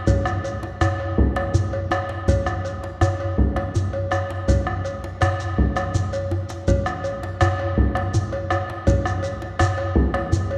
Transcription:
0.07 bombo low medium
0.07 cowbell medium
0.07 djembe bass medium
0.07 shekere medium
0.25 bombo rim medium
0.25 djembe tone medium
0.25 shekere soft
0.44 cowbell soft
0.44 shekere soft
0.63 bombo rim soft
0.63 djembe slap medium
0.81 bombo rim medium
0.81 cowbell medium
0.81 djembe tone medium
0.81 djembe bass medium
0.81 shekere medium
1.00 bombo rim soft
1.00 cowbell soft
1.00 djembe slap soft
1.18 bombo low loud
1.36 bombo rim medium
1.36 cowbell soft
1.36 djembe slap medium
1.54 djembe bass medium
1.54 shekere medium
1.73 bombo rim soft
1.73 cowbell medium
1.91 bombo rim medium
1.91 cowbell soft
1.91 djembe tone medium
1.91 shekere soft
2.09 djembe slap medium
2.28 bombo low medium
2.28 cowbell medium
2.28 djembe bass medium
2.28 shekere medium
2.46 bombo rim medium
2.46 djembe tone medium
2.46 shekere soft
2.65 cowbell soft
2.65 shekere soft
2.83 bombo rim soft
2.83 djembe slap medium
3.01 bombo rim medium
3.01 cowbell soft
3.01 djembe tone medium
3.01 djembe bass medium
3.01 shekere medium
3.20 bombo rim soft
3.20 cowbell soft
3.38 bombo low loud
3.56 bombo rim medium
3.56 cowbell soft
3.56 djembe slap medium
3.56 djembe tone medium
3.75 djembe bass medium
3.75 shekere medium
3.93 bombo rim soft
3.93 cowbell soft
4.11 bombo rim medium
4.11 cowbell soft
4.11 djembe tone medium
4.11 shekere soft
4.30 djembe slap medium
4.48 bombo low medium
4.48 cowbell medium
4.48 djembe bass medium
4.48 shekere medium
4.67 bombo rim medium
4.67 djembe tone soft
4.85 cowbell soft
4.85 djembe slap soft
4.85 shekere soft
5.04 djembe slap medium
5.21 bombo rim loud
5.21 cowbell medium
5.21 djembe tone medium
5.21 djembe bass medium
5.21 shekere medium
5.40 djembe slap soft
5.40 shekere soft
5.58 bombo rim soft
5.58 bombo low medium
5.58 djembe slap soft
5.76 bombo rim medium
5.76 cowbell soft
5.76 djembe slap medium
5.76 djembe tone soft
5.76 shekere soft
5.94 bombo rim soft
5.94 djembe slap soft
5.94 djembe bass medium
5.94 shekere medium
6.13 cowbell soft
6.13 shekere soft
6.31 djembe tone medium
6.49 bombo rim soft
6.49 djembe slap medium
6.49 shekere soft
6.68 bombo low medium
6.68 cowbell medium
6.68 djembe bass medium
6.68 shekere medium
6.86 bombo rim medium
6.86 djembe tone medium
6.86 shekere soft
7.04 cowbell soft
7.04 shekere soft
7.23 bombo rim soft
7.23 djembe slap medium
7.41 bombo rim loud
7.41 cowbell medium
7.41 djembe tone medium
7.41 djembe bass medium
7.41 shekere medium
7.59 bombo rim soft
7.59 cowbell soft
7.59 djembe slap soft
7.78 bombo low loud
7.95 bombo rim medium
7.95 cowbell medium
7.95 djembe slap medium
7.95 djembe tone soft
8.14 djembe bass medium
8.14 shekere medium
8.32 bombo rim soft
8.32 cowbell medium
8.50 bombo rim medium
8.50 cowbell soft
8.50 djembe tone medium
8.50 shekere soft
8.70 djembe slap medium
8.87 bombo low medium
8.87 cowbell medium
8.87 djembe bass medium
8.87 shekere medium
9.05 bombo rim medium
9.05 djembe tone medium
9.05 shekere soft
9.23 cowbell medium
9.23 shekere soft
9.42 bombo rim soft
9.42 djembe slap medium
9.59 bombo rim loud
9.59 cowbell medium
9.59 djembe tone medium
9.59 djembe bass medium
9.59 shekere medium
9.78 bombo rim soft
9.78 cowbell soft
9.78 djembe slap soft
9.96 bombo low loud
10.14 bombo rim medium
10.14 cowbell soft
10.14 djembe slap medium
10.32 djembe bass medium
10.32 shekere medium
10.50 bombo rim soft
10.50 cowbell soft

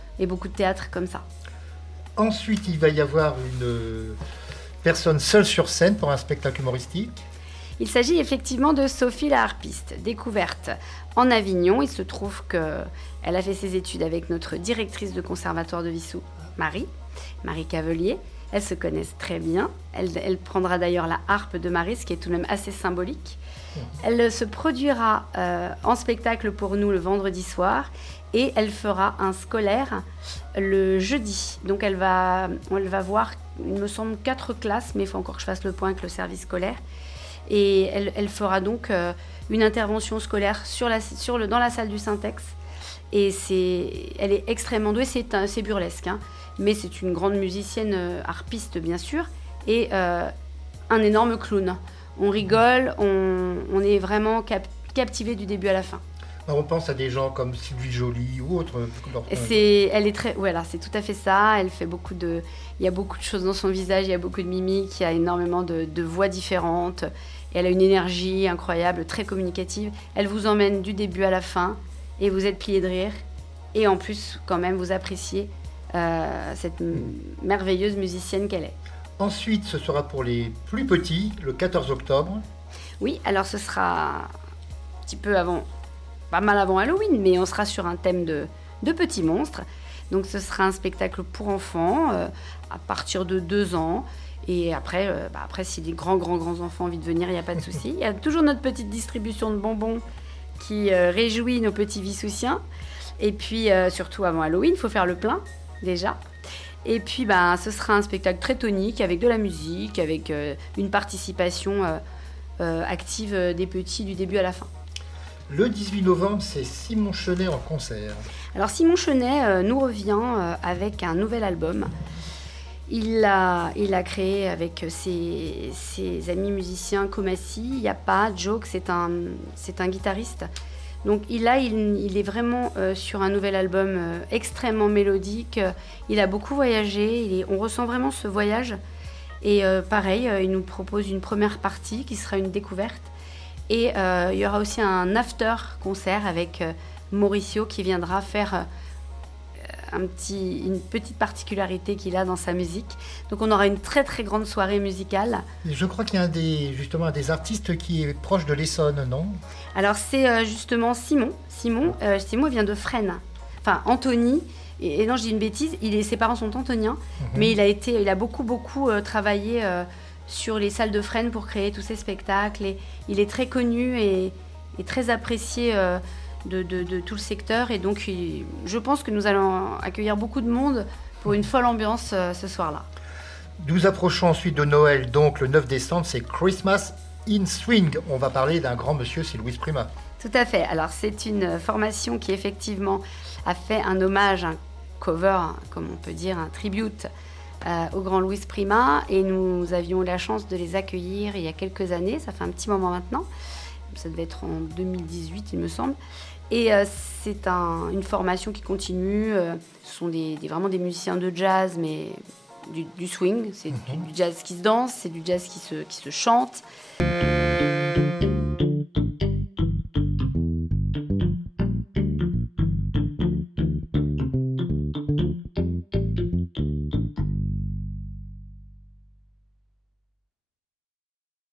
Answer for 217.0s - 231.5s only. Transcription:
217.00 217.17 F3 medium
217.00 218.68 F3 loud
217.21 217.53 D2 loud
217.21 muted clean electric guitar stroke loud
217.60 217.79 D3 medium
217.60 217.90 D3 medium
217.96 218.08 D3 loud
217.96 218.16 F3 medium
218.21 218.52 D2 loud
218.21 218.41 G3 medium
218.60 218.80 D3 medium
218.60 218.79 F3 medium
218.96 219.07 A1 loud
218.96 219.16 D3 medium
219.21 219.42 G1 medium
219.21 219.41 G3 medium
219.59 219.79 G1 medium
219.59 219.78 E3 medium
219.85 muted fingered electric bass stroke soft
219.95 220.27 G1 medium
219.95 220.15 D3 medium
220.20 220.40 C3 medium
220.35 220.64 E2 medium
220.71 220.91 G1 medium
220.95 221.15 D3 medium
221.10 221.19 G2 medium
221.21 221.32 G1 medium
221.21 221.40 F3 medium
221.46 muted fingered electric bass stroke soft
221.59 221.79 A#1 medium
221.59 221.78 G3 medium
221.96 222.27 D2 medium
221.96 222.15 G3 medium
222.21 222.40 F3 medium
222.33 222.43 A#1 medium
222.58 222.88 G1 medium
222.58 222.78 E3 medium
222.95 223.05 A1 loud
222.95 223.15 D3 medium
223.19 223.40 D2 medium
223.19 223.40 F3 medium
223.58 223.78 D2 medium
223.58 223.78 E3 medium
223.83 muted fingered electric bass stroke soft
223.94 224.25 D2 medium
223.94 224.14 D3 medium
224.20 224.39 C3 medium
224.34 224.63 C3 medium
224.59 224.78 F3 medium
224.69 224.90 D2 medium
224.95 225.14 D3 medium
225.09 225.18 D3 medium
225.19 225.30 D2 medium
225.19 225.38 F3 medium
225.45 muted fingered electric bass stroke soft
225.57 225.78 F2 medium
225.57 225.76 G3 medium
225.94 226.25 A1 medium
225.94 226.13 G3 medium
226.18 226.38 F3 medium
226.33 226.42 F2 medium
226.57 226.88 D2 medium
226.57 muted clean electric guitar stroke medium
226.93 227.04 A1 medium
226.93 227.12 D3 medium
227.17 230.25 G1 medium
227.17 227.33 G2 medium

